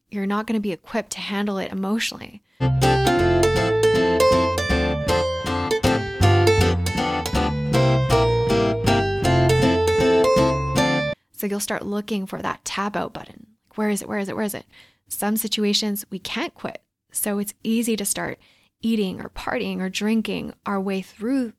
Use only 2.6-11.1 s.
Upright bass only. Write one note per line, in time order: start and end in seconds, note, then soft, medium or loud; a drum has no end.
2.60 3.04 C2 medium
3.17 3.54 F1 medium
3.55 3.92 A1 medium
3.94 4.30 E2 medium
4.31 4.68 F2 medium
4.69 5.06 D2 medium
5.07 5.44 E2 medium
5.44 5.67 F2 medium
5.69 muted upright bass stroke soft
5.83 6.05 A2 medium
6.06 muted upright bass stroke soft
6.20 6.57 G2 medium
6.57 6.94 F2 medium
6.95 7.32 E2 medium
7.33 7.71 D2 medium
7.72 8.08 C2 medium
8.09 8.46 A#1 medium
8.47 8.83 A1 medium
8.84 9.22 G1 medium
9.22 9.59 F1 medium
9.59 9.97 F2 medium
9.98 10.21 E2 medium
10.23 muted upright bass stroke soft
10.36 10.74 C#2 medium
10.75 11.12 D2 medium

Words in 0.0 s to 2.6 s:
you're not going to be equipped to handle it emotionally.